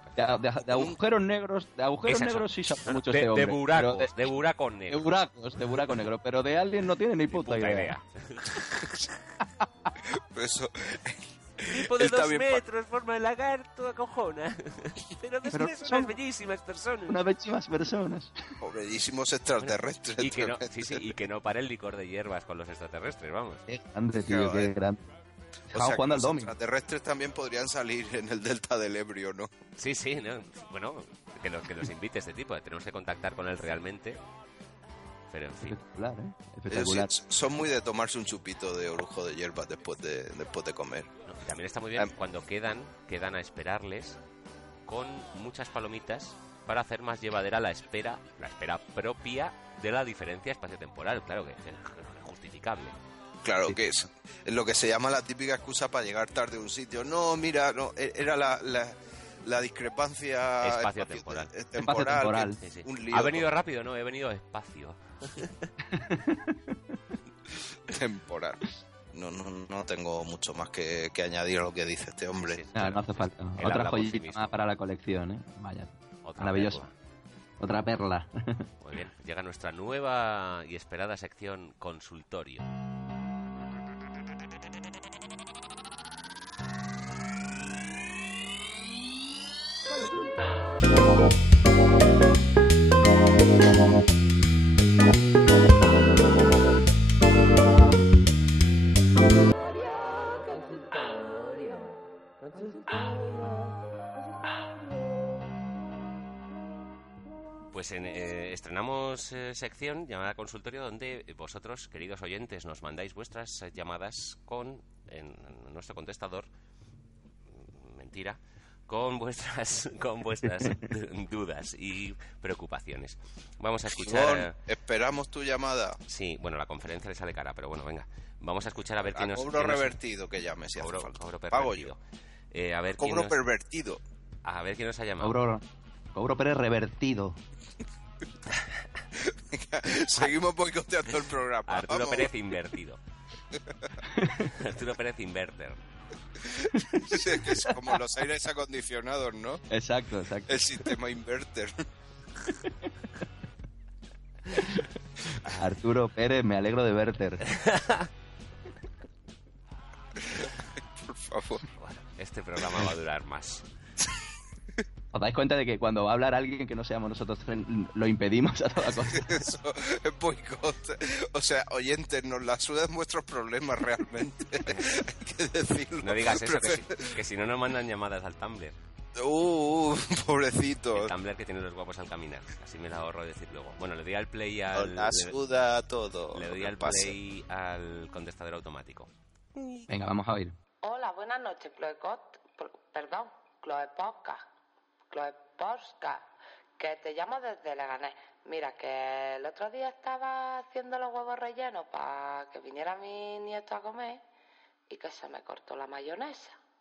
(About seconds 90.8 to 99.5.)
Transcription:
Already playing: tonewheel organ A#1
90.82 tonewheel organ F3 A#3 C4 D#4 G#4, ride
90.96 tonewheel organ G#1, hollow-body jazz guitar C5, kick, ride
91.19 hollow-body jazz guitar A#4
91.31 tonewheel organ F1, kick, hi-hat pedal, ride
91.52 kick, ride
91.65 tonewheel organ G1 G3 A#3 C#4 F4 G4, kick, ride
92.00 tonewheel organ A#1, hollow-body jazz guitar D#5, kick, hi-hat pedal, ride
92.21 hollow-body jazz guitar C#5, ride
92.34 tonewheel organ C2, kick, ride
92.57 hollow-body jazz guitar G#4
92.70 tonewheel organ E2, kick, hi-hat pedal, ride
92.91 hollow-body jazz guitar C5, ride
93.03 tonewheel organ F2 G#3 C4 D#4 F4, kick, ride
93.27 ride
93.39 tonewheel organ G#2, hollow-body jazz guitar A#4, kick, hi-hat pedal, ride
93.60 hollow-body jazz guitar G#4, snare, ride
93.73 tonewheel organ G2, kick, ride
93.95 tonewheel organ G2
94.08 tonewheel organ F2, kick, hi-hat pedal, ride
94.30 ride
94.42 tonewheel organ E2, kick, ride
94.78 tonewheel organ G#2, kick, hi-hat pedal, ride
94.99 tonewheel organ G#3 B3 D4 E4 G#4, ride
95.13 tonewheel organ B2, kick, ride
95.35 hollow-body jazz guitar G#4
95.47 tonewheel organ G#2 G#3 B3 D4 E4 B4, kick, hi-hat pedal, ride
95.69 hollow-body jazz guitar C5, kick, ride
95.81 tonewheel organ E2 G3 C4 E4 A4 B4, kick, ride
96.17 tonewheel organ D2, hollow-body jazz guitar A#4, kick, hi-hat pedal, ride
96.39 hollow-body jazz guitar A4, ride
96.52 tonewheel organ C2, kick, ride
96.87 tonewheel organ A1, kick, hi-hat pedal, ride
97.09 ride
97.21 tonewheel organ G1 G3 A#3 D4 F4 A4, kick, ride
97.56 tonewheel organ G2, hollow-body jazz guitar D5, kick, hi-hat pedal, ride
97.78 kick
97.91 tonewheel organ F#2, hollow-body jazz guitar A#4, kick, ride
98.13 kick
98.26 tonewheel organ D#2, kick, hi-hat pedal, ride
98.48 ride
98.60 tonewheel organ F2, kick, ride
98.95 tonewheel organ G2, kick, hi-hat pedal, ride
99.16 tonewheel organ F3 A3 C4 E4 G4, ride
99.30 tonewheel organ A2, kick, ride

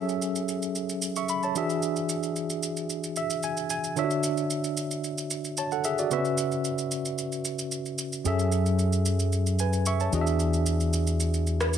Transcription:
Already playing: tine electric piano F#3 C#4 G#4 A4 E5
0.09 shaker
0.22 shaker
0.36 shaker
0.49 shaker
0.62 shaker
0.75 shaker
0.89 shaker
1.02 shaker
1.16 tine electric piano E5 C#6, shaker
1.29 tine electric piano B5, shaker
1.43 tine electric piano C#5 A5, shaker
1.55 tine electric piano E3 D4 F#4 G#4 E5, shaker
1.70 shaker
1.82 shaker
1.96 shaker
2.09 shaker
2.23 shaker
2.36 shaker
2.50 shaker
2.63 shaker
2.77 shaker
2.90 shaker
3.04 shaker
3.16 tine electric piano E5, shaker
3.30 shaker
3.43 tine electric piano G#5, shaker
3.57 shaker
3.70 tine electric piano G#5, shaker
3.84 shaker
3.96 tine electric piano D3 D4 F4 C#5 E5, shaker
4.04 tine electric piano F#4
4.11 shaker
4.23 shaker
4.37 shaker
4.50 shaker
4.64 shaker
4.77 shaker
4.91 shaker
5.04 shaker
5.18 shaker
5.30 shaker
5.45 shaker
5.57 tine electric piano C#5 A5, shaker
5.71 tine electric piano A4 F#5, shaker
5.84 tine electric piano G#4 E5, shaker
5.98 tine electric piano F#4 D5, shaker
6.10 tine electric piano C#3 B3 F#4 B4 E5, shaker
6.17 tine electric piano C#4
6.25 shaker
6.38 shaker
6.52 shaker
6.65 shaker
6.78 shaker
6.91 shaker
7.05 shaker
7.18 shaker
7.32 shaker
7.45 shaker
7.59 shaker
7.72 shaker
7.86 shaker
7.98 shaker
8.13 shaker
8.24 fingered electric bass F#2, tine electric piano F#3 C#4 G#4 A4 E5, shaker
8.39 shaker
8.52 shaker
8.66 shaker
8.79 shaker
8.93 shaker
9.06 shaker
9.20 shaker
9.32 shaker
9.47 shaker
9.59 tine electric piano B4 G#5, shaker
9.73 shaker
9.86 tine electric piano E5 C#6, shaker
10.00 tine electric piano C#5 A5, shaker
10.12 fingered electric bass E2, tine electric piano E3 D4 F#4 G#4 D#5, shaker
10.21 tine electric piano E5
10.27 shaker
10.40 shaker
10.54 shaker
10.66 shaker
10.80 shaker
10.93 shaker
11.07 shaker
11.20 shaker
11.34 shaker
11.47 shaker
11.61 cross-stick, shaker
11.73 shaker

